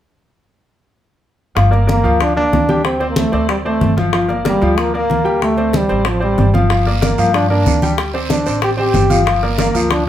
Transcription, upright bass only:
1.57 G1
2.05 D2
2.52 D2
3.33 D2
3.81 G1
4.62 D2
5.09 D2
5.90 A1
6.38 G1
7.18 G2
7.65 D2
8.46 A1
8.94 G1
9.74 D2

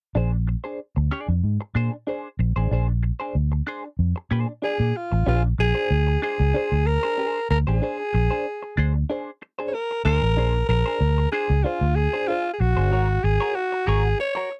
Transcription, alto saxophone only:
4.64 G#4
4.97 F4
5.28 F4
5.60 G#4
6.23 G#4
6.87 A#4
7.51 A#4
7.67 G#4
9.68 C#5
9.74 A#4
10.05 A#4
10.69 A#4
11.32 G#4
11.64 F4
11.96 G#4
12.28 F4
12.54 G#4
12.60 F#4
13.24 G#4
13.55 F#4
13.88 G#4
14.20 C#5

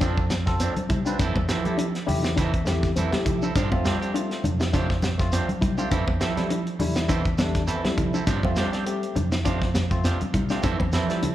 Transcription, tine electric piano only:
0.01 C4 F4 A4
0.46 C4 F4 A4
1.05 C4 F4 B4
1.64 A3 E4 G4
2.06 A3 E4 G4
2.65 A3 E4 G4
3.11 A3 E4 G4
3.70 A3 C4 F4
4.13 A3 C4 F4
4.72 A3 C4 F4
5.18 A3 C4 F4
5.77 A3 C4 F4
6.36 G3 A3 E4
6.80 G3 A3 E4
7.39 G3 A3 D4
7.85 G3 A3 E4
8.43 A3 C4 F4
8.86 A3 C4 G4
9.43 A3 C4 F4
9.90 A3 C4 F4
10.50 A3 C4 F4
11.08 G3 A3 E4

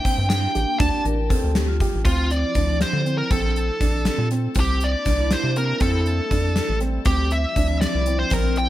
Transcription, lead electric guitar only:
Already playing: G5
0.29 G5
0.79 A5
2.05 F4
2.31 D5
2.82 C5
3.18 A#4
3.31 A4
4.60 G4
4.84 D5
5.33 C5
5.58 A#4
5.82 A4
7.06 G4
7.32 E5
7.81 D5
8.19 C5
8.33 A#4
8.58 G5

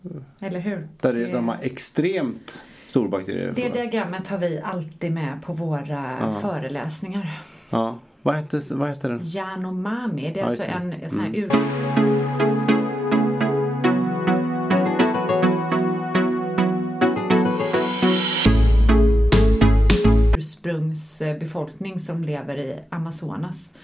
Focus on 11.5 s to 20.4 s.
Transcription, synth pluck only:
11.53 A3 C#4 E4 G#4
11.96 A3 C#4 E4 G#4
12.40 A3 C#4 E4 G#4
12.68 A3 C#4 E4 G#4
13.11 A3 C#4 E4 G#4
13.40 A3 C#4 E4 G#4
13.84 F#3 B3 E4 F#4
14.27 F#3 B3 E4 F#4
14.70 F#3 B3 E4 F#4
14.99 F#3 B3 E4 F#4
15.42 F#3 B3 E4 F#4
15.71 F#3 B3 E4 F#4
16.15 F#3 B3 E4 F#4
16.58 F#3 B3 E4 F#4
17.01 F#3 B3 E4 F#4
17.30 F#3 B3 E4 F#4
17.73 F#3 B3 E4 F#4
18.02 F#3 B3 E4 F#4
18.45 A3 C#4 E4 G#4
18.89 A3 C#4 E4 G#4
19.32 A3 C#4 E4 G#4
19.61 A3 C#4 E4 G#4
20.04 A3 C#4 E4 G#4

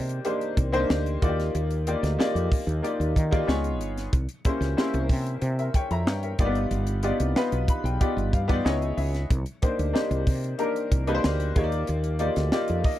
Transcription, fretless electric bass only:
Already playing: C3
0.57 C2
0.90 D2
1.22 D#2
1.55 D#2
2.03 D2
2.35 F2
2.67 D#2
3.00 D#2
3.16 D#3
3.48 C#2
3.81 G1
4.13 C2
4.61 C#2
4.94 C2
5.10 C3
5.42 C3
5.91 F2
6.07 G2
6.39 G1
6.71 G1
7.20 C2
7.52 B1
7.84 B1
8.17 G1
8.33 G2
8.65 C#2
8.97 C#2
9.31 C2
9.79 D2
10.11 C2
10.27 C3
10.92 C2
11.25 D2
11.56 D#2
11.89 D#2
12.37 D2
12.70 F2

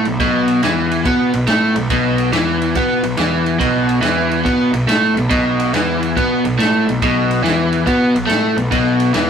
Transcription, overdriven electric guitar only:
0.06 B2
0.20 B2
0.63 E3
1.06 B3
1.34 B2
1.48 A3
1.76 B2
1.91 B2
2.33 E3
2.76 B3
3.04 B2
3.18 E3
3.60 B2
4.02 E3
4.45 B3
4.74 B2
4.88 A3
5.18 B2
5.30 B2
5.75 E3
6.16 B3
6.46 B2
6.59 A3
6.89 B2
7.03 B2
7.44 E3
7.86 B3
8.14 B2
8.26 A3
8.57 B2
8.72 B2
9.15 E3

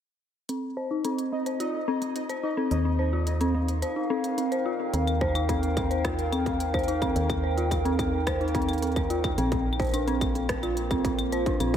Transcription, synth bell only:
0.49 C4
0.77 C5
0.91 D#4
1.05 C4
1.32 C4
1.46 C5
1.60 F4
1.88 C4
2.02 C4
2.29 C5
2.43 D#4
2.57 C4
2.85 C4
2.99 C5
3.13 F4
3.41 C4
3.54 C4
3.82 C5
3.96 D#4
4.10 C4
4.38 C4
4.52 C5
4.66 F4
4.93 C4
5.21 C5
5.35 D#4
5.49 C4
5.77 C4
5.91 C5
6.05 F4
6.32 C4
6.46 C4
6.74 C5
6.88 D#4
7.02 C4
7.30 C4
7.43 C5
7.57 F4
7.85 C4
8.27 C5
8.41 D#4
8.54 C4
8.82 C4
8.96 C5
9.10 F4
9.38 C4
9.52 C4
9.80 C5
9.93 D4
10.07 C4
10.35 C4
10.49 C5
10.63 F4
10.91 C4
11.05 C4
11.32 C5
11.46 D4
11.60 C4

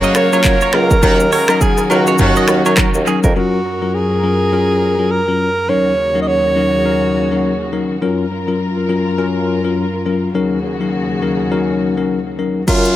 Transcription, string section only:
Already playing: A#3 A#4 F5
1.03 D#3 C#4 F#4
3.36 F#2 F#3 A#4
5.69 D#2 C#3 F#4
8.02 F#2 F4 A#4
10.35 D#2 C#3 F#4

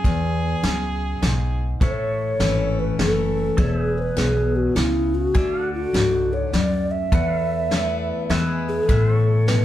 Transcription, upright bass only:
0.04 E2
0.63 C#2
1.22 B1
1.81 A1
2.40 G#1
2.99 F#1
3.58 E1
4.16 B1
4.75 C#2
5.35 D2
5.93 C#2
6.53 D2
7.12 E2
8.29 E2
8.89 A1

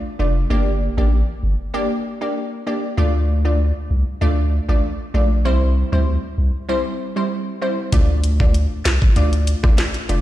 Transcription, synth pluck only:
0.19 A3 D4 F4 D5
0.50 A#3 D4 G4 D5
0.97 A#3 D4 G4 D5
1.74 A#3 D4 G4 D5
2.21 A#3 D4 G4 D5
2.67 A#3 D4 G4 D5
2.97 A3 D4 F4 D5
3.45 A3 D4 F4 D5
4.21 A3 D4 F4 D5
4.69 A3 D4 F4 D5
5.14 A3 D4 F4 D5
5.45 G3 C4 E4 C5
5.92 G3 C4 E4 C5
6.69 G3 C4 E4 C5
7.16 G3 C4 E4 C5
7.62 G3 C4 E4 C5
7.92 A3 D4 F4 D5
8.40 A3 D4 F4 D5
9.16 A3 D4 F4 D5
9.63 A3 D4 F4 D5
10.09 A3 D4 F4 D5

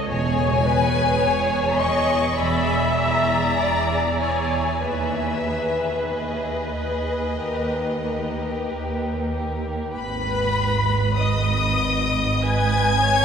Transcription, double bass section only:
0.10 E1
1.23 E1
2.36 E1
3.57 E1
4.82 D#2
6.12 D#2
7.40 D#2
8.69 D#2
9.95 G#1

